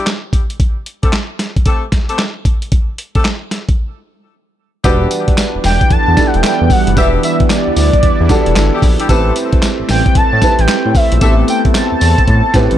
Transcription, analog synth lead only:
5.65 5.93 G5 loud
5.92 6.28 A5 loud
6.27 6.37 F#5 medium
6.35 6.73 G5 loud
6.71 6.97 F#5 loud
6.98 7.10 E5 loud
7.24 7.36 E5 loud
7.51 8.79 D5 loud
9.90 10.18 G5 loud
10.16 10.62 A5 loud
10.60 10.98 G5 loud
10.96 11.22 E5 loud
11.23 11.34 E5 loud
11.50 11.61 G5 loud
11.76 12.78 A5 loud

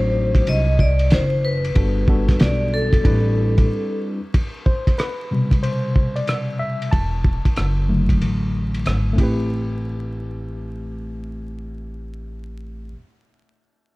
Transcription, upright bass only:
0.00 0.44 A1 loud
0.47 1.13 C2 medium
1.11 1.73 F#1 medium
1.76 2.26 G1 medium
2.29 muted upright bass stroke soft
2.41 3.02 B1 medium
3.05 3.66 A1 loud
6.93 7.43 E1 loud
7.45 muted upright bass stroke soft
7.57 8.18 F#1 medium
8.22 8.83 A1 medium
8.86 9.17 G#1 medium
9.18 12.93 A1 medium

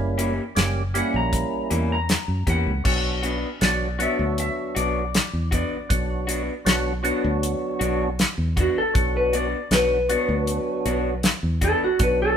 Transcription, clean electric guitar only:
0.18 0.42 E3 medium
0.18 0.42 A#3 medium
0.18 0.42 C#4 medium
0.18 0.41 G4 medium
0.94 1.19 E3 soft
0.94 1.18 A#3 medium
0.94 1.18 C#4 medium
0.94 1.18 G4 medium
1.70 1.95 E3 medium
1.70 1.95 A#3 medium
1.70 1.94 C#4 medium
1.70 1.94 G4 medium
2.47 2.71 E3 medium
2.47 2.71 A#3 medium
2.47 2.70 C#4 medium
2.47 2.70 G4 medium
3.23 3.47 B3 medium
3.23 3.47 D4 medium
3.23 3.46 F#4 medium
3.99 4.23 B3 medium
3.99 4.23 D4 medium
3.99 4.22 F#4 medium
4.75 4.99 B3 medium
4.75 4.99 D4 medium
4.75 4.99 F#4 medium
5.51 5.76 B3 medium
5.51 5.75 D4 medium
5.51 5.75 F#4 medium
6.27 6.52 B3 medium
6.27 6.51 D4 medium
6.27 6.51 F#4 medium
7.04 7.28 B3 medium
7.04 7.28 D4 medium
7.04 7.27 F#4 medium
7.79 8.04 B3 medium
7.79 8.04 D4 medium
7.79 8.03 F#4 medium
8.57 8.81 B3 medium
8.57 8.80 D4 medium
8.57 8.80 F#4 medium
9.33 9.57 B3 medium
9.33 9.57 D4 medium
9.33 9.56 F#4 medium
10.09 10.34 B3 medium
10.09 10.33 D4 medium
10.09 10.33 F#4 medium
10.86 11.10 B3 medium
10.86 11.09 D4 medium
10.86 11.09 F#4 medium
11.61 11.86 B3 medium
11.61 11.85 D4 medium
11.61 11.85 F#4 medium

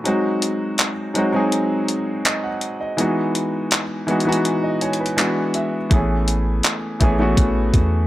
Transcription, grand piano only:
0.04 0.89 F#3 medium
0.04 0.90 G#3 medium
0.04 0.90 C4 medium
0.04 0.91 D#4 medium
0.04 0.91 F#4 medium
1.14 1.29 F#3 medium
1.14 1.29 G#3 medium
1.14 1.30 C4 medium
1.14 1.30 D#4 medium
1.14 1.31 F#4 medium
1.32 2.46 F#3 medium
1.32 2.46 G#3 medium
1.32 2.47 C4 medium
1.32 2.47 D#4 medium
1.32 2.48 G#4 medium
2.26 2.43 D#5 medium
2.44 2.78 F#5 medium
2.81 3.15 D#5 medium
2.97 3.82 E3 medium
2.97 3.83 G#3 medium
2.97 3.83 B3 medium
2.97 3.84 D#4 medium
2.97 3.84 F#4 medium
4.07 4.21 E3 medium
4.07 4.22 G#3 medium
4.07 4.23 B3 medium
4.07 4.23 D#4 medium
4.07 4.23 F#4 medium
4.25 5.15 E3 medium
4.25 5.16 G#3 medium
4.25 5.17 B3 medium
4.25 5.18 D#4 medium
4.25 5.19 F#4 loud
4.64 4.81 D#5 medium
4.82 4.99 C#5 medium
4.82 5.16 G#5 medium
5.00 5.35 B4 medium
5.17 5.76 E3 medium
5.17 5.76 G#3 medium
5.17 5.77 B3 medium
5.17 5.77 D4 medium
5.17 5.78 F#4 medium
5.17 5.52 F#5 medium
5.55 5.89 E5 medium
5.90 6.75 E3 medium
5.90 6.75 A3 medium
5.90 6.76 B3 medium
5.90 6.76 C#4 medium
5.90 6.77 G#4 medium
7.00 7.14 E3 medium
7.00 7.15 A3 medium
7.00 7.15 B3 medium
7.00 7.16 C#4 medium
7.00 7.16 G#4 medium
7.18 8.07 E3 medium
7.18 8.07 A3 medium
7.18 8.07 B3 medium
7.18 8.07 C#4 medium
7.18 8.07 F#4 medium

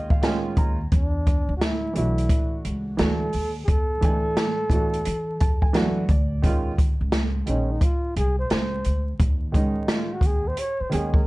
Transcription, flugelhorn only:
0.95 1.53 D4 medium
1.57 1.64 F#4 medium
1.62 1.96 E4 loud
1.97 2.61 E4 loud
3.00 3.59 A4 loud
3.64 3.71 G#4 medium
3.70 6.10 A4 loud
7.49 7.73 C#4 medium
7.71 7.85 D#4 medium
7.83 8.16 F4 medium
8.17 8.37 G#4 medium
8.39 8.50 C5 medium
8.52 9.16 C5 medium
9.91 10.15 F4 medium
10.13 10.28 F#4 medium
10.26 10.49 G#4 medium
10.48 10.61 C5 medium
10.60 10.82 C#5 loud
10.81 10.95 C5 medium
10.93 11.17 G#4 medium
11.15 11.27 A#4 medium

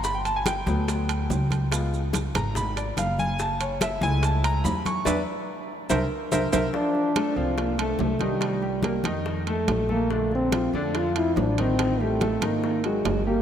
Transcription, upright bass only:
0.00 0.61 G1 medium
0.66 1.26 D2 loud
1.30 2.28 C#2 loud
2.35 2.93 G#1 loud
2.97 3.96 F#1 medium
4.01 4.60 C#2 loud
4.64 5.03 E2 loud
5.06 5.22 E2 loud
5.90 6.06 C2 loud
6.32 6.48 C2 medium
6.53 6.69 C2 medium
7.36 7.96 C2 medium
7.99 8.99 C2 medium
9.04 9.64 F2 loud
9.68 10.67 A#1 medium
10.73 11.33 F2 medium
11.36 12.35 A1 medium
12.41 13.01 G#1 medium
13.05 13.41 G1 medium

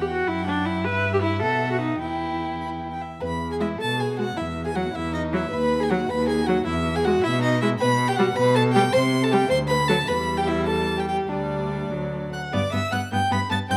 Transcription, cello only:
0.00 0.27 E2 medium
0.29 0.86 F#2 medium
0.85 1.44 G2 medium
1.43 2.01 B2 medium
2.01 3.00 E2 medium
3.21 3.70 E2 medium
3.80 4.28 B2 medium
4.37 4.85 E2 medium
4.95 5.43 E2 medium
5.52 6.00 D#2 medium
6.09 6.57 D#2 medium
6.66 7.14 E2 medium
7.24 7.71 B2 loud
7.81 8.27 B2 loud
8.37 8.84 B2 loud
8.94 9.41 C3 loud
9.50 9.99 D2 medium
10.08 11.25 E2 medium
11.29 11.90 D2 medium
11.92 12.32 D2 medium
12.54 12.62 G2 medium
12.73 12.81 G2 medium
12.93 13.00 G2 medium
13.13 13.20 G2 medium
13.32 13.39 G2 medium
13.51 13.58 G2 medium
13.70 13.77 G2 medium

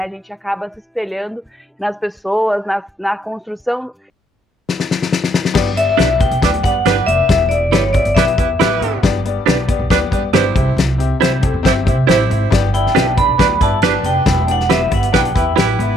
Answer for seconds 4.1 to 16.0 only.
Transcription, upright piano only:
5.54 6.16 G2 medium
5.54 5.69 B3 loud
5.54 5.69 G4 medium
5.54 5.70 D5 loud
5.76 5.91 B3 medium
5.76 5.91 G4 medium
5.76 5.92 D5 medium
5.98 6.13 B3 medium
5.98 6.13 G4 soft
5.98 6.14 D5 medium
6.19 6.34 B3 medium
6.19 6.35 G4 medium
6.19 6.35 E5 medium
6.42 6.56 B3 medium
6.42 6.57 G4 medium
6.42 6.57 D5 medium
6.64 6.78 B3 medium
6.64 6.79 G4 medium
6.64 6.79 D5 medium
6.85 7.00 B3 medium
6.85 7.00 G4 medium
6.85 7.01 D5 medium
7.06 7.21 B3 medium
7.06 7.22 G4 medium
7.06 7.23 D5 medium
7.29 7.91 E3 medium
7.29 7.43 B3 medium
7.29 7.44 G4 medium
7.29 7.44 E5 medium
7.50 7.65 B3 medium
7.50 7.66 G4 medium
7.50 7.66 E5 medium
7.72 7.87 B3 medium
7.72 7.87 G4 medium
7.72 7.88 E5 medium
7.94 8.09 B3 medium
7.94 8.09 G4 medium
7.94 8.09 E5 medium
8.16 8.31 B3 medium
8.16 8.31 G4 medium
8.16 8.31 B4 loud
8.37 8.52 B3 medium
8.37 8.52 G4 medium
8.37 8.53 E5 medium
8.59 8.74 B3 medium
8.59 8.75 G4 medium
8.59 8.75 G5 medium
8.81 8.96 B3 medium
8.81 8.96 G4 medium
8.81 8.97 E5 medium
9.03 9.65 G2 medium
9.03 9.18 B3 loud
9.03 9.18 G4 medium
9.03 9.19 D5 loud
9.25 9.40 B3 medium
9.25 9.40 G4 medium
9.25 9.40 D5 medium
9.46 9.61 B3 medium
9.46 9.62 G4 medium
9.46 9.62 D5 medium
9.68 9.83 B3 medium
9.68 9.84 G4 medium
9.68 9.84 D5 medium
9.90 10.05 B3 loud
9.90 10.05 G4 medium
9.90 10.06 D5 loud
10.11 10.26 B3 medium
10.11 10.27 G4 medium
10.11 10.27 D5 medium
10.33 10.48 B3 medium
10.33 10.49 G4 medium
10.33 10.49 D5 medium
10.55 11.17 C3 medium
10.55 10.90 C4 medium
10.55 10.91 G4 medium
10.55 10.91 E5 medium
10.98 11.14 C4 medium
10.98 11.14 G4 medium
10.98 11.14 E5 medium
11.20 11.35 C4 medium
11.20 11.36 G4 medium
11.20 11.36 E5 medium
11.41 11.57 C4 medium
11.41 11.57 G4 medium
11.41 11.58 A4 medium
11.63 11.79 C4 loud
11.63 11.79 G4 medium
11.63 11.79 E5 loud
11.85 12.00 C4 medium
11.85 12.01 G4 medium
11.85 12.01 E5 medium
12.07 12.23 C4 medium
12.07 12.23 G4 medium
12.07 12.23 E5 medium
12.29 12.44 C4 medium
12.29 12.45 G4 medium
12.29 12.45 E5 medium
12.50 13.13 G2 medium
12.50 12.66 B3 loud
12.50 12.66 G4 medium
12.50 12.67 D5 loud
12.73 12.88 B3 medium
12.73 12.88 G4 medium
12.73 12.89 D5 medium
12.94 13.10 B3 medium
12.94 13.10 G4 medium
12.94 13.10 E5 medium
13.16 13.31 B3 medium
13.16 13.32 G4 medium
13.16 13.32 D5 medium
13.38 13.53 B3 medium
13.38 13.54 G4 medium
13.38 13.54 D5 medium
13.60 13.75 B3 medium
13.60 13.76 G4 medium
13.60 13.76 D5 medium
13.82 13.97 B3 medium
13.82 13.98 G4 medium
13.82 13.98 D5 medium
14.05 14.19 B3 medium
14.05 14.20 G4 soft
14.05 14.20 D5 medium
14.26 14.88 E3 medium
14.26 14.41 B3 medium
14.26 14.41 G4 medium
14.26 14.42 E5 medium
14.48 14.63 B3 medium
14.48 14.63 G4 medium
14.48 14.64 D5 medium
14.69 14.84 B3 medium
14.69 14.85 G4 medium
14.69 14.85 E5 medium
14.91 15.06 B3 medium
14.91 15.06 G4 medium
14.91 15.07 E5 medium
15.13 15.28 B3 medium
15.13 15.28 G4 medium
15.13 15.29 F#5 medium
15.35 15.50 B3 medium
15.35 15.50 G4 medium
15.35 15.51 E5 medium
15.56 15.71 B3 medium
15.56 15.72 G4 medium
15.56 15.72 E5 medium
15.79 15.93 B3 medium
15.79 15.94 G4 medium
15.79 15.95 E5 medium

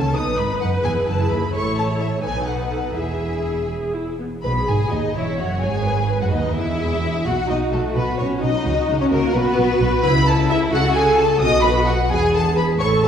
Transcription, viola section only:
0.00 0.15 C#4 medium
0.00 0.16 A4 medium
0.16 0.83 D#4 medium
0.16 0.83 B4 medium
0.84 1.52 E4 medium
0.84 1.54 G#4 medium
1.53 2.20 E4 medium
1.53 2.20 A4 medium
2.24 2.95 D#4 soft
2.24 2.95 A4 soft
2.97 3.66 E4 soft
2.97 3.66 G#4 soft
3.70 3.93 G#4 medium
3.94 4.20 E4 medium
4.20 4.28 B3 soft
4.44 5.12 G#4 medium
5.15 5.84 C#5 medium
5.86 6.56 B4 medium
6.55 7.24 G#4 medium
7.25 8.64 F#4 medium
8.66 10.01 F#4 medium
10.04 10.73 E4 medium
10.72 11.41 A4 medium
11.42 12.11 F#4 medium
12.12 12.79 G#4 medium
12.81 13.07 A4 medium

